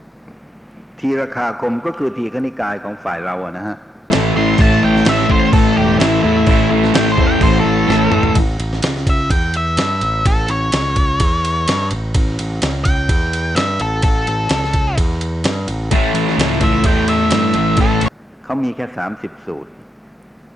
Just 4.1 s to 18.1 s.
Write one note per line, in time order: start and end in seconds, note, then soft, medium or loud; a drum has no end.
4.10 4.31 A1 medium
4.10 4.58 A2 medium
4.10 4.38 E3 loud
4.10 4.55 E4 medium
4.10 4.56 A4 medium
4.10 4.57 E5 medium
4.10 snare loud
4.10 crash medium
4.15 4.36 A3 loud
4.36 4.54 A1 medium
4.36 4.60 E3 medium
4.36 4.61 A3 medium
4.36 4.59 C6 loud
4.57 4.77 A1 medium
4.57 5.05 A2 loud
4.57 4.86 E3 loud
4.57 8.31 E4 medium
4.57 8.32 A4 medium
4.57 8.32 C#5 medium
4.57 kick loud
4.57 crash medium
4.61 4.83 A3 loud
4.61 4.83 A5 loud
4.83 5.01 A1 medium
4.83 5.07 E3 medium
4.83 5.08 A3 medium
4.83 5.07 G5 loud
4.96 snare soft
5.05 5.25 A1 medium
5.05 5.98 A2 medium
5.05 5.32 E3 medium
5.05 5.28 A3 medium
5.05 5.31 E5 medium
5.05 snare loud
5.05 crash medium
5.18 snare soft
5.28 5.48 A1 loud
5.28 6.00 E3 medium
5.28 6.02 A3 medium
5.28 5.53 C5 loud
5.28 kick medium
5.53 5.71 A1 loud
5.53 5.76 A4 loud
5.53 kick loud
5.53 crash medium
5.76 5.95 E1 medium
5.76 5.99 G4 medium
5.99 6.19 A1 loud
5.99 6.46 A2 loud
5.99 6.25 E3 loud
5.99 6.23 A3 loud
5.99 6.21 E4 loud
5.99 snare loud
5.99 crash medium
6.23 6.42 E2 loud
6.23 6.47 E3 medium
6.23 6.48 A3 medium
6.23 6.69 E4 loud
6.47 6.65 A1 loud
6.47 6.93 A2 loud
6.47 6.73 E3 loud
6.47 6.70 A3 loud
6.47 kick loud
6.47 crash medium
6.71 6.89 A1 medium
6.71 6.95 E3 medium
6.71 6.96 A3 medium
6.84 snare soft
6.94 7.12 A1 medium
6.94 7.42 A2 medium
6.94 7.19 E3 medium
6.94 7.16 A3 medium
6.94 7.10 G5 loud
6.94 snare loud
6.94 crash medium
7.08 7.26 C5 loud
7.08 snare soft
7.17 7.36 E2 medium
7.17 7.87 E3 medium
7.17 7.89 A3 medium
7.17 kick medium
7.27 7.42 G5 loud
7.40 7.59 A1 loud
7.40 7.57 C5 loud
7.40 kick loud
7.40 crash medium
7.60 8.35 A4 loud
7.65 7.83 A1 medium
7.87 8.07 A1 medium
7.87 8.34 A2 loud
7.87 8.13 E3 loud
7.87 8.10 A3 loud
7.87 snare medium
8.11 8.30 A1 medium
8.11 8.36 E3 medium
8.11 8.34 A3 medium
8.11 mid tom medium
8.23 floor tom medium
8.35 8.58 A1 medium
8.35 kick loud
8.35 ride medium
8.59 8.82 A1 medium
8.59 ride medium
8.73 snare soft
8.82 9.29 C#2 medium
8.82 snare loud
8.82 ride medium
8.96 snare soft
9.07 9.31 E5 loud
9.07 kick medium
9.07 ride medium
9.30 9.76 E2 medium
9.30 9.54 G5 medium
9.30 kick loud
9.30 ride medium
9.54 10.25 E5 medium
9.54 ride medium
9.77 10.00 G2 medium
9.77 snare loud
9.77 ride medium
10.01 10.24 A1 medium
10.01 ride medium
10.25 10.48 A1 medium
10.25 10.49 A4 loud
10.25 kick loud
10.25 ride medium
10.48 10.72 A1 medium
10.48 11.88 C#5 medium
10.48 ride medium
10.72 11.18 C#2 medium
10.72 snare loud
10.72 ride medium
10.96 kick medium
10.96 ride medium
11.20 11.66 E2 medium
11.20 kick loud
11.20 ride medium
11.45 ride medium
11.68 11.91 G2 medium
11.68 snare loud
11.68 ride loud
11.91 12.14 A1 medium
11.91 ride medium
12.14 12.37 A1 medium
12.14 kick loud
12.14 ride medium
12.39 12.62 A1 medium
12.39 ride medium
12.62 13.08 C#2 medium
12.62 snare loud
12.62 ride medium
12.85 13.54 G5 loud
12.85 kick medium
12.85 ride medium
13.09 13.54 E2 medium
13.09 kick loud
13.09 ride medium
13.33 ride medium
13.55 13.79 G2 medium
13.55 13.79 E5 medium
13.55 snare loud
13.55 ride medium
13.80 14.03 A1 medium
13.80 14.03 A4 medium
13.80 ride medium
14.02 14.26 A1 loud
14.02 14.95 A4 loud
14.02 kick loud
14.02 ride medium
14.27 14.49 A1 medium
14.27 ride medium
14.49 14.95 C#2 medium
14.49 snare loud
14.49 ride medium
14.64 snare soft
14.73 kick medium
14.73 ride medium
14.98 15.43 E2 medium
14.98 kick loud
14.98 ride medium
15.21 ride medium
15.44 15.67 G2 medium
15.44 snare loud
15.44 ride medium
15.67 15.90 A1 medium
15.67 ride medium
15.90 16.13 A1 medium
15.90 16.36 A2 medium
15.90 16.38 E3 medium
15.90 18.08 E4 medium
15.90 18.08 A4 medium
15.90 18.08 C#5 medium
15.90 kick loud
15.90 ride loud
15.94 16.39 A3 loud
16.14 16.37 A1 medium
16.14 ride medium
16.29 snare soft
16.37 16.83 C#2 medium
16.37 16.85 A2 medium
16.37 16.63 E3 medium
16.37 16.60 A3 medium
16.37 ride loud
16.41 snare loud
16.52 snare soft
16.60 16.86 E3 medium
16.60 16.87 A3 medium
16.60 16.85 E5 medium
16.60 kick medium
16.60 ride medium
16.84 17.29 E2 medium
16.84 17.31 A2 medium
16.84 17.33 E3 medium
16.84 17.34 A3 medium
16.84 17.09 G5 medium
16.84 kick loud
16.84 ride medium
17.08 17.77 E5 medium
17.08 ride medium
17.31 17.53 G2 medium
17.31 17.78 A2 medium
17.31 17.57 E3 medium
17.31 17.54 A3 medium
17.31 snare loud
17.31 ride loud
17.54 17.77 A1 medium
17.54 17.81 A3 medium
17.54 ride medium
17.58 17.80 E3 medium
17.77 18.00 A1 medium
17.77 18.08 A2 medium
17.77 18.08 E3 medium
17.77 18.02 A4 loud
17.77 kick loud
17.77 ride medium
17.81 18.08 A3 medium
18.01 18.08 A1 medium
18.01 ride medium